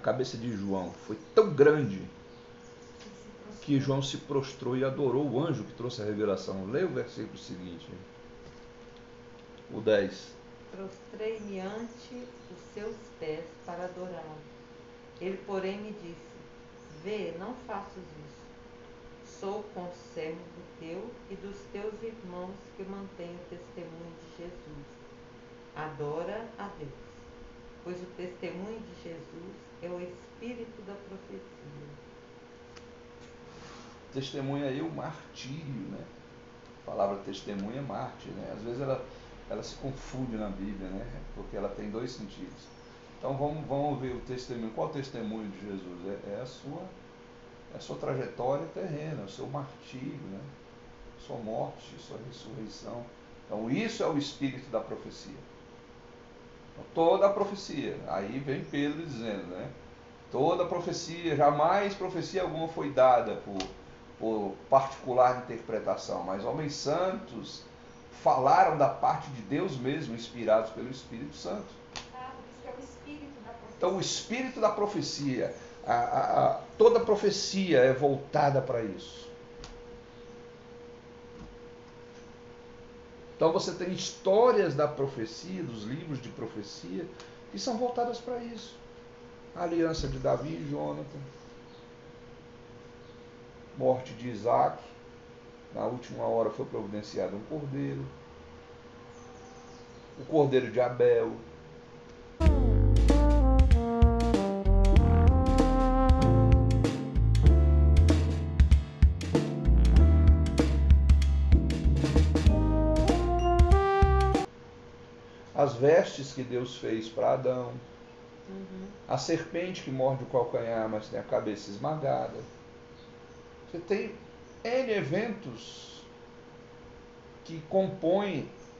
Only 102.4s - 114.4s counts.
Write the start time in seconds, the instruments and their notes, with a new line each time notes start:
Already playing: trombone E4
102.43 upright bass G1, grand piano F3 A#3 C4, kick, ride
102.48 grand piano D4 A4
102.96 upright bass A1, snare, ride
103.08 trombone D4, snare, hi-hat pedal, ride
103.29 snare
103.41 trombone C4
103.59 kick, ride
103.68 trombone C4, kick, ride
103.72 trombone A#3
104.02 upright bass A#1, kick
104.20 snare, ride
104.34 trombone G3, snare, hi-hat pedal, ride
104.65 upright bass F1, trombone G3
104.85 ride
104.93 upright bass E1, grand piano E3 G3 A#3, kick, ride
104.97 trombone A#3, grand piano D4 G4
105.28 trombone C4, kick
105.46 upright bass E1, snare, ride
105.58 snare, hi-hat pedal, ride
105.79 snare
106.09 kick, ride
106.18 upright bass A1, grand piano C#3 G3 A3, ride
106.23 grand piano C4 F4
106.52 kick
106.71 ride
106.84 snare, hi-hat pedal, ride
107.15 upright bass A1
107.35 ride
107.43 upright bass D2, grand piano D3 A3 F4, kick, ride
107.48 grand piano C4 E4
107.97 upright bass E2, ride
108.09 snare, hi-hat pedal, ride
108.29 snare
108.60 kick, ride
108.71 kick, ride
109.02 upright bass F2, kick
109.21 snare, ride
109.33 grand piano D3 F3 A3 C4 E4, snare, hi-hat pedal, ride
109.65 upright bass A#1
109.85 ride
109.93 upright bass D#2, grand piano D#3 G3 A#3, kick, ride
109.98 grand piano C#4 E4
110.28 kick
110.46 upright bass C#2, ride
110.58 snare, hi-hat pedal, ride
110.90 kick
111.09 kick, ride
111.22 ride
111.51 grand piano D#3 G3 A#3 C#4 E4, kick
111.70 snare, ride
111.84 upright bass C#2
112.04 snare
112.15 upright bass D#2, snare
112.35 snare
112.43 upright bass G#1, grand piano D#3 G#3 A#3, vibraphone D#5, kick, ride
112.48 grand piano C4 G4, trombone D#4
112.96 upright bass A#1, snare, ride
113.03 trombone G4, vibraphone G5
113.08 trombone F4, vibraphone F5, snare, hi-hat pedal, ride
113.39 trombone F4, vibraphone F5
113.59 kick, ride
113.70 trombone G4, vibraphone G5, kick, ride
114.02 upright bass C2, kick
114.21 ride
114.33 trombone G4, vibraphone G5, snare, hi-hat pedal, ride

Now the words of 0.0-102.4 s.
cabeça de João foi tão grande que João se prostrou e adorou o anjo que trouxe a revelação. Leia o versículo seguinte. O 10. Prostrei-me ante os seus pés para adorá-lo. Ele, porém, me disse: Vê, não faças isso. Sou conservo teu e dos teus irmãos que mantêm o testemunho de Jesus adora a Deus, pois o testemunho de Jesus é o espírito da profecia. Testemunha aí o martírio, né? A palavra testemunha é mártir, né? Às vezes ela, ela se confunde na Bíblia, né? Porque ela tem dois sentidos. Então vamos, vamos ver o testemunho. Qual o testemunho de Jesus? É, é a sua a sua trajetória terrena, o seu martírio, né? sua morte, sua ressurreição. Então isso é o espírito da profecia. Toda a profecia. Aí vem Pedro dizendo, né? Toda a profecia, jamais profecia alguma foi dada por, por particular interpretação, mas homens santos falaram da parte de Deus mesmo, inspirados pelo Espírito Santo. Ah, é o espírito da profecia. Então, o espírito da profecia, a, a, a, toda profecia é voltada para isso. Então você tem histórias da profecia, dos livros de profecia, que são voltadas para isso. A aliança de Davi e Jonathan, morte de Isaac, na última hora foi providenciado um cordeiro, o cordeiro de Abel,